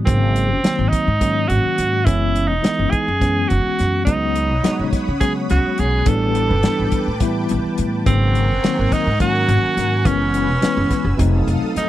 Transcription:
0.04 G#1 C#3 D#3 F#3 A#3 C4, kick, closed hi-hat
0.36 closed hi-hat
0.51 F#1
0.63 D#3 F#3 A#3 C4, muted upright bass stroke, snare, closed hi-hat
0.79 G#1
0.89 D#4, kick
0.93 closed hi-hat
1.07 G#2
1.20 D#3 F#3 A#3 C#4, kick, closed hi-hat
1.48 G#1 F#4, closed hi-hat
1.78 G#2, closed hi-hat
2.05 F#1 E3 G#3 B3 C#4 E4, kick, closed hi-hat
2.36 closed hi-hat
2.48 E1 D#4
2.62 E3 G#3 B3 D#4, muted upright bass stroke, snare, closed hi-hat
2.79 F#1
2.91 G#4, muted upright bass stroke, kick, closed hi-hat
3.08 F#2
3.20 E3 G#3 B3 C#4, kick, snare, closed hi-hat
3.48 F#1 F#4, closed hi-hat
3.66 muted upright bass stroke
3.79 F#2, snare, closed hi-hat
4.05 C#2 F#3 G#3 B3 D#4 C#5 F#5 B5 D#6, kick, closed hi-hat
4.36 closed hi-hat
4.51 B1
4.63 F#3 G#3 B3 D#4, muted upright bass stroke, snare, closed hi-hat
4.79 C#2
4.93 muted upright bass stroke, kick, snare, closed hi-hat
5.08 C#3
5.20 F#3 G#3 B3 C#4 G#4, kick, snare, closed hi-hat
5.50 C#2 F#4, snare, closed hi-hat
5.65 muted upright bass stroke
5.78 B1 G#4, closed hi-hat
6.06 A1 E3 G3 B3 D4 A4 B4 G5 A5 D6, kick, closed hi-hat
6.35 closed hi-hat
6.50 G1
6.63 E3 G3 B3 D4, muted upright bass stroke, snare, closed hi-hat
6.80 A1
6.92 muted upright bass stroke, kick, closed hi-hat
7.08 A2
7.20 E3 G3 B3 E4, kick, snare, closed hi-hat
7.49 A1, closed hi-hat
7.65 muted upright bass stroke
7.78 A2, closed hi-hat
8.06 G#1 C#3 D#3 F#3 A#3 C4 A#4 F#5 G#5 C#6, kick, closed hi-hat
8.35 closed hi-hat
8.50 F#1
8.64 D#3 F#3 A#3 C4, muted upright bass stroke, snare, closed hi-hat
8.79 G#1
8.92 D#4, kick, snare, closed hi-hat
9.07 G#2
9.20 D#3 F#3 A#3 C#4 F#4, kick, closed hi-hat
9.48 G#1, closed hi-hat
9.63 muted upright bass stroke
9.77 G#2, snare, closed hi-hat
10.05 F#1 E3 G#3 B3 C#4 B4 E6, kick, closed hi-hat
10.34 closed hi-hat
10.49 E1
10.61 E3 G#3 B3 C#4, muted upright bass stroke, snare, closed hi-hat
10.77 F#1
10.91 muted upright bass stroke, kick, snare, closed hi-hat
11.05 F#1
11.17 F1 F#3 A3 C4 D#4 A4 F5 D#6, kick, closed hi-hat
11.47 F1, closed hi-hat
11.62 muted upright bass stroke
11.76 F2 D#4, snare, closed hi-hat

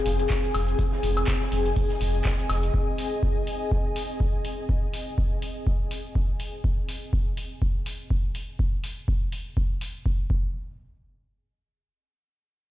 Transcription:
Already playing: C4 G#4 F5 G#5
0.06 F1, closed hi-hat, open hi-hat
0.20 closed hi-hat
0.30 kick, snare, clap, closed hi-hat
0.44 closed hi-hat
0.54 F1, closed hi-hat, open hi-hat, high woodblock
0.68 D#5, closed hi-hat
0.79 kick, closed hi-hat
0.92 snare
1.03 F1, closed hi-hat, open hi-hat
1.17 closed hi-hat, high woodblock
1.27 kick, snare, clap, closed hi-hat
1.42 snare
1.52 F1, closed hi-hat, open hi-hat
1.66 closed hi-hat
1.76 kick, closed hi-hat, open hi-hat
1.90 snare, closed hi-hat
2.01 F1, closed hi-hat, open hi-hat
2.15 closed hi-hat
2.25 kick, snare, clap, closed hi-hat
2.39 closed hi-hat
2.50 F1, closed hi-hat, open hi-hat, high woodblock
2.63 closed hi-hat
2.74 kick
2.98 open hi-hat
3.23 kick
3.47 open hi-hat
3.72 kick
3.96 open hi-hat
4.20 kick
4.45 open hi-hat
4.69 kick
4.93 open hi-hat
5.18 kick
5.42 open hi-hat
5.67 kick
5.91 open hi-hat
6.15 kick
6.40 open hi-hat
6.64 kick
6.89 open hi-hat
7.13 kick
7.37 open hi-hat
7.62 kick
7.86 open hi-hat
8.11 kick
8.35 open hi-hat
8.59 kick
8.84 open hi-hat
9.08 kick
9.32 open hi-hat
9.57 kick
9.81 open hi-hat
10.06 kick
10.30 kick

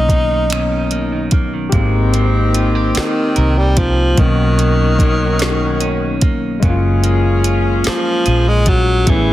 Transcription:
Already playing: B1 B2 D#3 F#3 A#3 C#4 D#4
0.09 A#3, kick, closed hi-hat
0.31 D#3
0.50 B2 C#4, finger snap, closed hi-hat
0.72 D#3
0.91 A#3, closed hi-hat
1.12 D#3
1.31 A#3, kick, closed hi-hat
1.54 D#3
1.69 G#1 D#3 G#3 A#3 C4 G4, kick, closed hi-hat
1.76 C4 D#4
2.14 C4, closed hi-hat
2.54 F4, closed hi-hat
2.75 G4
2.95 D#3 C4, muted fingered electric bass stroke, snare, closed hi-hat
3.36 C2 A#4, closed hi-hat
3.58 G3
3.76 F3 G4, kick, closed hi-hat
4.15 B1 B2 D#3 F#3 A#3 C#4 F#4, kick, closed hi-hat
4.20 D#3 C#4
4.25 D#4
4.58 D#3, closed hi-hat
4.99 A#3, kick, closed hi-hat
5.39 D#3, snare, closed hi-hat
5.81 C#4, closed hi-hat
6.21 A#3, kick, closed hi-hat
6.60 F#1 F#3 G#3 A#3 C#4 F4 G#4, kick, closed hi-hat
6.66 C#4 F4
7.04 A#3, closed hi-hat
7.44 F4, closed hi-hat
7.84 F3 A#3, muted fingered electric bass stroke, snare, closed hi-hat
8.26 A#1 G#4, closed hi-hat
8.48 G#3
8.66 F#3 F4, kick, closed hi-hat
9.04 A1 A3 B3 E4 G#4 B4, kick, closed hi-hat
9.09 E3 C#4
9.14 E4

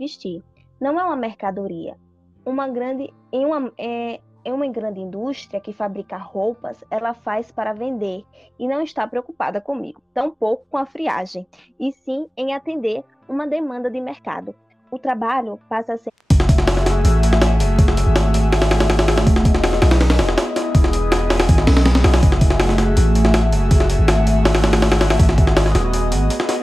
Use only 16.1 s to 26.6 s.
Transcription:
16.30 F#1 A3 F#4 G#4 E5, kick, open hi-hat
16.40 snare
16.49 kick, open hi-hat
16.58 snare
16.67 snare, open hi-hat
16.77 snare
16.86 snare, open hi-hat
17.04 A1, open hi-hat
17.23 open hi-hat
17.33 snare
17.42 snare, open hi-hat
17.59 F#1 A3 F#4 G#4 E5, open hi-hat
17.78 F#1 A3 F#4 G#4 E5, kick, open hi-hat
17.88 snare
17.97 open hi-hat
18.06 G#1
18.16 snare, open hi-hat
18.34 open hi-hat
18.52 snare, open hi-hat
18.62 snare, open hi-hat
18.71 snare, open hi-hat
18.80 snare, open hi-hat
18.90 snare, open hi-hat
18.99 snare, open hi-hat
19.08 A3 F#4 G#4 E5, snare, open hi-hat
19.18 snare, open hi-hat
19.27 E1 B3 E4 G#4 D#5, kick, open hi-hat
19.36 snare
19.45 kick, open hi-hat
19.54 snare
19.64 snare, open hi-hat
19.73 snare
19.82 B1, snare, open hi-hat
19.91 snare, open hi-hat
20.01 snare, open hi-hat
20.10 snare, open hi-hat
20.19 E1, snare, open hi-hat
20.29 snare
20.38 snare, open hi-hat
20.56 B3 E4 G#4 D#5, snare, open hi-hat
20.74 E1 B3 E4 G#4 D#5, kick, open hi-hat
20.84 snare
20.93 open hi-hat
21.12 snare, open hi-hat
21.30 snare, open hi-hat
21.40 snare, open hi-hat
21.49 G#1, kick, open hi-hat
21.58 snare
21.67 B1, snare, open hi-hat
21.77 snare, open hi-hat
21.86 snare, open hi-hat
21.95 B3 E4 G#4 D#5, snare, open hi-hat
22.04 B1, snare, open hi-hat
22.14 snare, open hi-hat
22.22 F#1 A3 F#4 G#4 E5, kick, open hi-hat
22.32 snare
22.41 kick, open hi-hat
22.50 snare
22.60 snare, open hi-hat
22.69 snare
22.78 snare, open hi-hat
22.97 A1, open hi-hat
23.15 open hi-hat
23.25 snare
23.34 snare, open hi-hat
23.52 F#1 A3 F#4 G#4 E5, open hi-hat
23.70 F#1 A3 F#4 G#4 E5, kick, open hi-hat
23.80 snare
23.90 open hi-hat
23.99 G#1
24.08 snare, open hi-hat
24.27 open hi-hat
24.45 snare, open hi-hat
24.55 snare, open hi-hat
24.64 snare, open hi-hat
24.73 snare, open hi-hat
24.82 snare, open hi-hat
24.92 snare, open hi-hat
25.00 A3 F#4 G#4 E5, snare, open hi-hat
25.10 snare, open hi-hat
25.19 G#1 B3 F#4 G#4 D#5, kick, open hi-hat
25.29 snare
25.38 kick, open hi-hat
25.47 snare
25.57 snare, open hi-hat
25.66 snare
25.75 D#1, snare, open hi-hat
25.93 open hi-hat
26.12 G#1, open hi-hat
26.30 open hi-hat
26.40 snare
26.49 B3 F#4 G#4 D#5, snare, open hi-hat

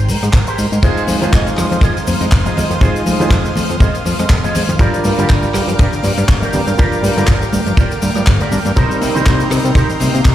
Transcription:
Already playing: G#1 A#4 G5 C6
0.08 G#2, muted clean electric guitar stroke, open hi-hat, shaker
0.23 G#2, cross-stick, closed hi-hat, shaker
0.33 G#1, kick, clap, closed hi-hat, shaker
0.47 G4 G#4 A#4 C5, closed hi-hat, shaker
0.58 G#2, open hi-hat, shaker
0.72 G#2, closed hi-hat, shaker
0.82 F1 D#3 G#3 D#4 F4 G#4 C5 D#5 F5 D#6, kick, closed hi-hat, crash, shaker
0.97 F3, closed hi-hat, shaker
1.07 F2 G#3, open hi-hat, high conga, shaker
1.21 F2 D#3 G#3 D#4 F4 G#4 C5 D#5, closed hi-hat, shaker
1.33 F1 F3, kick, clap, closed hi-hat, shaker
1.47 G#3, closed hi-hat, shaker
1.57 F2 D#3, cross-stick, clap, open hi-hat, shaker
1.71 F2 F3, closed hi-hat, shaker
1.81 F1 G#3 F4 G#4 C5 D#5, kick, cross-stick, closed hi-hat, shaker
1.96 D#3, closed hi-hat, shaker
2.07 F2 F3, muted clean electric guitar stroke, open hi-hat, high conga, shaker
2.21 F2 G#3, closed hi-hat, shaker
2.32 F1 D#3, kick, clap, closed hi-hat, shaker
2.46 F3 F4 G#4 C5 D#5, closed hi-hat, high conga, shaker
2.57 F2 G#3, open hi-hat, low conga, shaker
2.71 F2 D#3, closed hi-hat, shaker
2.81 F1 D#3 G#3 D#4 F4 G#4 C5 D#5, kick, closed hi-hat, shaker
2.95 F3, closed hi-hat, shaker
3.06 F2 G#3, open hi-hat, high conga, shaker
3.20 F2 D#3 G#3 D#4 F4 G#4 C5 D#5, closed hi-hat, shaker
3.31 F1 F3, kick, clap, closed hi-hat, shaker
3.45 G#3, closed hi-hat, shaker
3.56 F2 D#3, open hi-hat, high conga, shaker
3.70 F2 F3, closed hi-hat, shaker
3.80 F1 G#3 F4 G#4 C5 D#5, kick, closed hi-hat, shaker
3.94 D#3, closed hi-hat, shaker
4.05 F2 F3, muted clean electric guitar stroke, open hi-hat, high conga, shaker
4.19 F2 G#3, cross-stick, closed hi-hat, shaker
4.29 F1 D#3, kick, clap, closed hi-hat, shaker
4.44 F3 F4 G#4 C5 D#5, closed hi-hat, high conga, shaker
4.55 F2 G#3, open hi-hat, low conga, shaker
4.69 F2 D#3, closed hi-hat, shaker
4.79 G1 G3 D4 F4 G4 A#4 D5 G5 D6, kick, closed hi-hat, shaker
4.94 F3, closed hi-hat, shaker
5.04 G2 G3, open hi-hat, high conga, shaker
5.18 G2 D3 G3 D4 F4 G4 A#4 D5, closed hi-hat, shaker
5.29 G1 F3, kick, clap, closed hi-hat, shaker
5.42 G3, closed hi-hat, shaker
5.54 G2 D3, cross-stick, clap, open hi-hat, shaker
5.68 G2 F3, closed hi-hat, shaker
5.78 G1 G3 F4 G4 A#4 D5, kick, cross-stick, closed hi-hat, shaker
5.93 D3, closed hi-hat, shaker
6.03 G2 F3, muted clean electric guitar stroke, open hi-hat, high conga, shaker
6.17 G2 G3, closed hi-hat, shaker
6.29 G1 D3, kick, clap, closed hi-hat, shaker
6.42 F3 F4 G4 A#4 D5, closed hi-hat, high conga, shaker
6.53 G2 G3, open hi-hat, low conga, shaker
6.67 G2 D3, closed hi-hat, shaker
6.77 G1 D3 G3 D4 F4 G4 A#4 D5, kick, closed hi-hat, shaker
6.92 F3, closed hi-hat, shaker
7.03 G2 G3, open hi-hat, high conga, shaker
7.16 G2 D3 G3 D4 F4 G4 A#4 D5, closed hi-hat, shaker
7.27 G1 F3, kick, clap, closed hi-hat, shaker
7.42 G3, closed hi-hat, shaker
7.52 G2 D3, open hi-hat, high conga, shaker
7.66 G2 F3, closed hi-hat, shaker
7.77 G1 G3 F4 G4 A#4 D5, kick, closed hi-hat, shaker
7.91 D3, closed hi-hat, shaker
8.02 G2 D3, muted clean electric guitar stroke, open hi-hat, high conga, shaker
8.15 G2 F3, cross-stick, closed hi-hat, shaker
8.27 G1 D3, kick, clap, closed hi-hat, shaker
8.40 D3 F4 G4 A#4 D5, closed hi-hat, high conga, shaker
8.51 G2 D4, open hi-hat, low conga, shaker
8.65 G2 A#3, closed hi-hat, shaker
8.76 C2 D#3 G3 C4 D#4 G4 A#4 C5 D#5 C6, kick, closed hi-hat, shaker
8.90 G3, closed hi-hat, shaker
9.01 C3 A#3, open hi-hat, high conga, shaker
9.14 C3 D#3 G3 C4 D#4 G4 A#4 C5, closed hi-hat, shaker
9.26 C2 C4, kick, clap, closed hi-hat, shaker
9.40 A#3, closed hi-hat, shaker
9.51 C3 D#3, cross-stick, clap, open hi-hat, shaker
9.65 C3 G3, closed hi-hat, shaker
9.75 C2 A#3 D#4 G4 A#4 C5, kick, cross-stick, closed hi-hat, shaker
9.89 D#3, closed hi-hat, shaker
10.00 C3 G3, muted clean electric guitar stroke, open hi-hat, high conga, shaker
10.14 C3 A#3, closed hi-hat, shaker
10.25 C2 D#3, kick, clap, closed hi-hat, shaker

